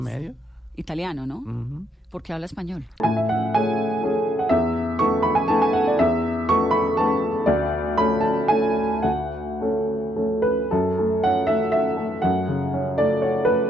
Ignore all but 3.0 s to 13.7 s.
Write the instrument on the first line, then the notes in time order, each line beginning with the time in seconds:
upright piano
3.03 A2 G#5
3.17 E5
3.29 F#5
3.55 A3 C#4 G#4 G#5
4.03 A3 C#4 G#4
4.39 F#5
4.49 E2 E5
4.99 A3 B3 A4 C#6
5.22 B5
5.35 G#5
5.48 A3 B3 A4 A5
5.62 G#5
5.73 F#5
5.87 D5
5.99 E2 E5
6.49 A3 B3 A4 C#6
6.71 B5
6.97 A3 B3 A4 A5
7.46 D2 D5
7.97 A3 C#4 A4 B5
8.21 A5
8.48 A3 C#4 A4 G#5
9.02 D2 F#5
9.61 A3 C#4 A4
10.16 A3 C#4 A4
10.42 B4
10.71 F#2 A4
10.98 A3
11.23 C#4 F#5
11.47 A3 E5
11.72 F#4 E5
11.97 A3
12.22 F#2 F#5
12.48 C#3
12.74 C#4
12.98 A3 D5
13.22 F#4 C#5
13.45 A3 B4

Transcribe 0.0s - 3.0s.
y medio. Italiano, ¿no? Uh -huh. ¿Por qué habla español?